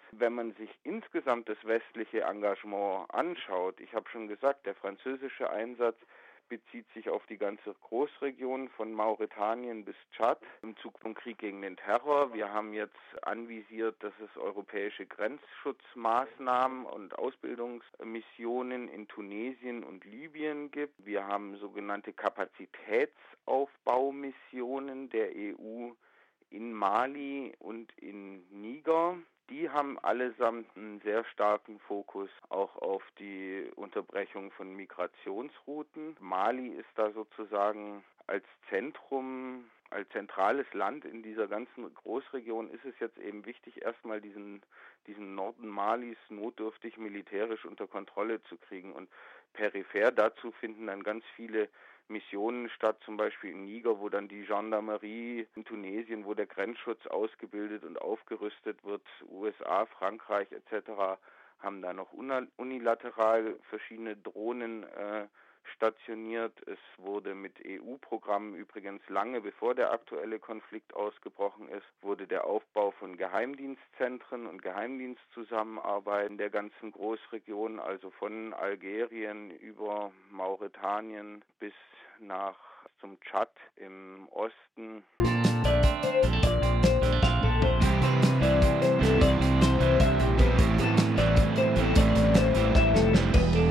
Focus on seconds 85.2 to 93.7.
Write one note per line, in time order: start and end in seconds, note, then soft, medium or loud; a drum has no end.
85.20 85.64 A#2 medium
85.20 85.61 A#2 medium
85.20 85.64 D3 medium
85.20 86.26 F4 medium
85.24 85.83 C4 medium
85.24 85.64 A4 medium
85.24 snare soft
85.24 closed hi-hat medium
85.44 snare loud
85.44 closed hi-hat medium
85.64 85.82 A#1 loud
85.64 87.01 D3 medium
85.64 86.23 A3 medium
85.64 86.05 D5 medium
85.64 closed hi-hat medium
85.83 86.47 C4 medium
85.83 kick loud
85.83 closed hi-hat medium
86.03 86.22 C5 medium
86.03 closed hi-hat medium
86.22 86.42 A#1 medium
86.22 86.41 F2 medium
86.22 86.33 G3 medium
86.22 86.43 A4 medium
86.22 closed hi-hat medium
86.33 86.43 A3 medium
86.43 86.61 A#1 loud
86.43 87.03 A#2 medium
86.43 86.83 D5 medium
86.43 kick loud
86.43 closed hi-hat medium
86.61 86.99 A#1 medium
86.61 87.23 C4 medium
86.61 closed hi-hat medium
86.83 87.23 C5 medium
86.83 snare loud
86.83 closed hi-hat medium
87.02 87.21 A#1 medium
87.02 87.82 D3 medium
87.02 87.12 G3 medium
87.02 snare soft
87.02 closed hi-hat medium
87.12 87.61 A3 medium
87.22 87.41 A#1 loud
87.22 88.02 C4 medium
87.22 87.43 F5 medium
87.22 kick medium
87.22 snare medium
87.43 87.79 A#1 medium
87.43 87.63 A4 medium
87.43 mid tom medium
87.62 87.80 F2 medium
87.62 87.80 A3 soft
87.62 87.83 C5 medium
87.62 floor tom loud
87.80 88.01 C2 loud
87.80 88.43 C3 medium
87.80 88.42 C3 medium
87.80 88.43 E3 loud
87.80 88.42 G3 medium
87.80 88.41 C4 medium
87.80 88.40 E4 loud
87.80 88.04 G4 medium
87.80 kick loud
87.80 closed hi-hat loud
88.01 88.38 C3 medium
88.01 88.62 C4 medium
88.01 88.43 B4 medium
88.01 closed hi-hat medium
88.22 snare loud
88.22 closed hi-hat medium
88.41 88.60 C2 loud
88.41 88.98 C3 medium
88.41 89.80 E3 medium
88.41 89.00 E3 medium
88.41 89.01 G3 medium
88.41 89.01 C4 medium
88.41 89.02 E4 medium
88.41 88.81 D5 medium
88.41 closed hi-hat medium
88.62 89.41 C4 medium
88.62 kick loud
88.62 closed hi-hat medium
88.82 89.02 C5 medium
88.82 snare soft
88.82 closed hi-hat medium
88.99 89.19 C2 medium
88.99 89.18 G2 medium
88.99 89.17 C3 medium
88.99 89.19 E3 medium
88.99 89.19 G3 medium
88.99 89.23 B3 medium
88.99 89.20 C4 medium
88.99 89.21 E4 medium
88.99 89.21 A4 medium
88.99 closed hi-hat medium
89.04 snare soft
89.18 89.39 C2 loud
89.18 89.77 C3 medium
89.18 89.79 C3 medium
89.18 89.79 E3 loud
89.18 89.80 G3 loud
89.18 89.81 C4 loud
89.18 89.81 E4 loud
89.18 89.61 D5 medium
89.18 kick loud
89.18 closed hi-hat medium
89.40 89.77 C2 medium
89.40 90.79 C4 medium
89.40 closed hi-hat medium
89.61 90.00 C5 medium
89.61 snare loud
89.61 closed hi-hat medium
89.79 89.99 C2 medium
89.79 90.37 C3 medium
89.79 90.40 E3 medium
89.79 90.00 E3 medium
89.79 90.38 G3 medium
89.79 90.38 C4 medium
89.79 90.37 E4 medium
89.79 closed hi-hat medium
90.00 90.18 C2 loud
90.00 90.20 D3 medium
90.00 90.20 E5 medium
90.00 kick loud
90.00 closed hi-hat medium
90.19 90.56 A#1 loud
90.19 90.39 C3 medium
90.19 90.40 G4 medium
90.19 closed hi-hat medium
90.38 90.58 B2 medium
90.38 90.57 C3 medium
90.38 90.58 E3 medium
90.38 90.58 G3 medium
90.38 90.60 C4 medium
90.38 90.60 E4 medium
90.38 90.60 B4 medium
90.38 kick medium
90.38 closed hi-hat medium
90.58 90.77 A1 loud
90.58 91.19 A2 medium
90.58 91.77 A2 medium
90.58 91.18 E3 loud
90.58 91.17 A3 medium
90.58 91.17 C4 loud
90.58 91.15 E4 medium
90.58 90.80 G4 medium
90.58 kick loud
90.58 closed hi-hat medium
90.78 91.15 A2 medium
90.78 92.00 B3 medium
90.78 91.19 A4 medium
90.78 closed hi-hat medium
90.97 snare loud
90.97 closed hi-hat medium
91.16 91.36 A1 loud
91.16 91.75 A2 medium
91.16 92.56 E3 medium
91.16 91.76 E3 medium
91.16 91.79 G3 medium
91.16 91.76 A3 medium
91.16 91.76 C4 medium
91.16 91.79 E4 medium
91.16 91.57 D5 medium
91.16 snare soft
91.16 closed hi-hat medium
91.36 kick loud
91.36 closed hi-hat medium
91.56 91.79 C5 medium
91.56 closed hi-hat medium
91.76 91.95 A1 medium
91.76 91.97 E2 medium
91.76 91.94 A2 medium
91.76 91.96 E3 medium
91.76 92.55 G3 medium
91.76 91.96 A3 medium
91.76 91.97 C4 medium
91.76 91.98 E4 loud
91.76 91.98 A4 medium
91.76 closed hi-hat medium
91.95 92.15 A1 medium
91.95 92.53 A2 medium
91.95 93.15 A2 medium
91.95 92.54 E3 medium
91.95 92.55 A3 loud
91.95 92.55 C4 loud
91.95 92.56 E4 loud
91.95 92.37 D5 medium
91.95 kick loud
91.95 closed hi-hat loud
92.15 92.53 A1 medium
92.15 snare soft
92.15 closed hi-hat medium
92.34 92.76 C5 medium
92.34 snare loud
92.34 closed hi-hat medium
92.54 92.74 A1 medium
92.54 93.13 A2 medium
92.54 93.13 E3 medium
92.54 93.32 E3 medium
92.54 93.15 G3 medium
92.54 93.14 A3 medium
92.54 93.13 C4 medium
92.54 93.12 E4 medium
92.54 snare soft
92.54 closed hi-hat medium
92.75 92.93 A1 loud
92.75 92.95 E5 medium
92.75 kick loud
92.75 snare medium
92.94 93.31 F1 medium
92.94 93.14 A4 medium
92.94 snare medium
93.13 93.33 E2 medium
93.13 93.34 A2 medium
93.13 93.34 E3 medium
93.13 93.71 G3 medium
93.13 93.34 A3 medium
93.13 93.33 C4 medium
93.13 93.33 E4 medium
93.13 93.34 C5 medium
93.13 snare loud
93.34 93.71 E1 loud
93.34 93.71 E2 medium
93.34 93.54 B4 medium
93.34 kick loud
93.34 crash loud
93.53 93.71 D4 medium
93.53 93.71 A4 medium
93.53 ride medium